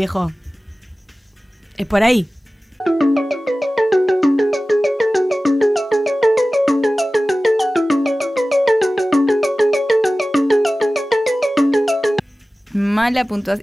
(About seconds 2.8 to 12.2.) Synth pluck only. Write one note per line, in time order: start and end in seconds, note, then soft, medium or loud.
2.86 2.99 E4 medium
3.01 3.16 C#4 medium
3.17 3.29 C#5 medium
3.31 3.45 C#5 medium
3.47 3.60 B4 medium
3.62 3.77 C#5 medium
3.78 3.91 A4 medium
3.92 4.07 F#4 medium
4.09 4.22 F#4 medium
4.23 4.38 C#4 medium
4.39 4.52 G#4 medium
4.53 4.62 C#5 medium
4.70 4.83 G#4 medium
4.84 4.99 C#5 medium
5.00 5.14 A4 medium
5.14 5.30 F#4 medium
5.31 5.44 C#5 medium
5.45 5.61 C#4 medium
5.61 5.74 G#4 medium
5.76 5.85 E5 medium
5.92 6.05 G#4 medium
6.06 6.22 C#5 medium
6.23 6.36 A4 medium
6.37 6.52 B4 medium
6.53 6.66 C#5 medium
6.68 6.83 C#4 medium
6.84 6.97 G#4 medium
6.98 7.07 E5 medium
7.14 7.28 G#4 medium
7.29 7.44 F#4 medium
7.45 7.59 A4 medium
7.59 7.75 F#5 medium
7.76 7.89 E4 medium
7.90 8.05 C#4 medium
8.06 8.19 C#5 medium
8.20 8.35 C#5 medium
8.37 8.50 B4 medium
8.51 8.67 C#5 medium
8.67 8.81 A4 medium
8.81 8.96 F#4 medium
8.98 9.12 F#4 medium
9.12 9.28 C#4 medium
9.29 9.42 G#4 medium
9.43 9.52 C#5 medium
9.59 9.73 G#4 medium
9.73 9.89 C#5 medium
9.90 10.04 A4 medium
10.04 10.19 F#4 medium
10.20 10.33 C#5 medium
10.34 10.50 C#4 medium
10.50 10.64 G#4 medium
10.65 10.74 E5 medium
10.81 10.95 G#4 medium
10.96 11.11 C#5 medium
11.12 11.26 A4 medium
11.26 11.41 B4 medium
11.43 11.56 C#5 medium
11.57 11.73 C#4 medium
11.74 11.87 G#4 medium
11.88 11.97 E5 medium
12.04 12.18 G#4 medium